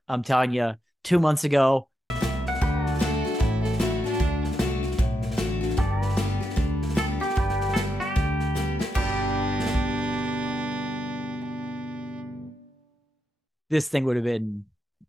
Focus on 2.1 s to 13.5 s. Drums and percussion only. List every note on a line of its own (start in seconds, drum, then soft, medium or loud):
2.15 snare soft
2.22 snare loud
2.22 hi-hat pedal medium
2.46 snare soft
2.54 snare soft
2.61 kick loud
2.61 snare soft
2.86 snare soft
2.94 snare soft
3.01 snare loud
3.01 hi-hat pedal medium
3.26 snare soft
3.33 snare soft
3.41 kick loud
3.41 snare soft
3.64 snare soft
3.73 snare soft
3.80 snare loud
3.80 hi-hat pedal medium
4.05 snare soft
4.13 snare soft
4.20 kick loud
4.20 snare soft
4.44 snare soft
4.52 snare soft
4.59 snare loud
4.59 hi-hat pedal medium
4.83 snare soft
4.91 snare soft
4.98 kick loud
4.98 snare soft
5.22 snare soft
5.31 snare soft
5.38 snare loud
5.38 hi-hat pedal medium
5.62 snare soft
5.70 snare soft
5.77 kick loud
5.77 snare soft
6.02 snare soft
6.09 snare soft
6.17 snare loud
6.17 hi-hat pedal medium
6.42 snare soft
6.50 snare soft
6.57 kick loud
6.57 snare soft
6.82 snare soft
6.89 snare soft
6.97 snare loud
6.97 hi-hat pedal medium
7.22 snare soft
7.29 snare soft
7.37 kick loud
7.37 snare soft
7.49 snare soft
7.61 snare soft
7.69 snare soft
7.76 snare loud
7.76 hi-hat pedal medium
8.00 snare soft
8.16 kick loud
8.16 snare soft
8.40 snare soft
8.55 snare medium
8.55 hi-hat pedal medium
8.80 snare medium
8.95 kick medium
8.95 crash medium
9.59 snare soft
9.66 snare medium
9.74 kick medium